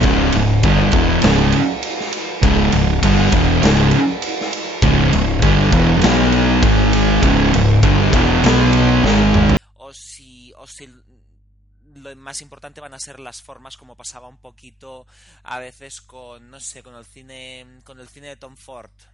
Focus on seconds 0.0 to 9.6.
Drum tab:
RD |x-x-x-x-x-x-x-x-|x-x-x-x-x-x-x-x-|x-x-x-x-x-x-x-x-|x-x-x-x-x-x-----|
SD |--------o----o--|--------o----o--|--------o-------|--------o---o---|
T2 |----------------|----------------|----------------|--------------o-|
FT |----------------|----------------|----------------|---------------o|
BD |o---o-o---------|o---o-o---------|o---o-o-----o---|o---o-o---------|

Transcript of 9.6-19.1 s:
o si, o si lo más importante van a ser las formas como pasaba un poquito a veces con no sé con el cine con el cine de Tom Ford